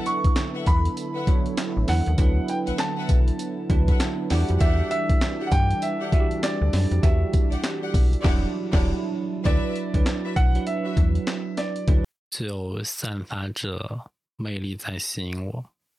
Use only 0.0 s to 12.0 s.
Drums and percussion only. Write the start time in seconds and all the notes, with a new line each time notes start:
0.06 closed hi-hat, tambourine
0.24 kick, closed hi-hat
0.36 snare, clap, closed hi-hat, tambourine
0.66 kick, closed hi-hat, tambourine
0.85 closed hi-hat
0.97 closed hi-hat, tambourine
1.27 kick, closed hi-hat
1.46 closed hi-hat
1.57 snare, clap, closed hi-hat, tambourine
1.88 snare, open hi-hat, tambourine
2.06 closed hi-hat
2.18 kick, closed hi-hat, tambourine
2.48 closed hi-hat, tambourine
2.67 closed hi-hat
2.78 snare, clap, closed hi-hat, tambourine
3.09 kick, closed hi-hat, tambourine
3.28 closed hi-hat
3.39 closed hi-hat, tambourine
3.70 kick, closed hi-hat
3.88 kick, closed hi-hat
4.00 snare, clap, closed hi-hat, tambourine
4.30 snare, open hi-hat, tambourine
4.49 closed hi-hat
4.60 kick, closed hi-hat, tambourine
4.91 closed hi-hat, tambourine
5.09 kick, closed hi-hat
5.21 snare, clap, closed hi-hat, tambourine
5.52 kick, closed hi-hat, tambourine
5.71 closed hi-hat
5.82 closed hi-hat, tambourine
6.12 kick, closed hi-hat
6.31 closed hi-hat
6.43 snare, clap, closed hi-hat, tambourine
6.73 snare, open hi-hat, tambourine
6.91 closed hi-hat
7.03 kick, closed hi-hat, tambourine
7.33 kick, closed hi-hat, tambourine
7.52 closed hi-hat
7.63 snare, clap, closed hi-hat, tambourine
7.94 kick, open hi-hat, tambourine
8.13 closed hi-hat
8.24 kick, snare, crash
8.73 kick, snare, crash
9.45 kick, closed hi-hat
9.76 closed hi-hat
9.94 kick, closed hi-hat
10.06 snare, clap, closed hi-hat
10.36 kick, closed hi-hat
10.55 closed hi-hat
10.67 closed hi-hat
10.97 kick, closed hi-hat
11.15 closed hi-hat
11.27 snare, clap, closed hi-hat
11.57 snare, closed hi-hat
11.76 closed hi-hat
11.88 kick, closed hi-hat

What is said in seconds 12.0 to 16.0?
就散发着魅力在吸引我，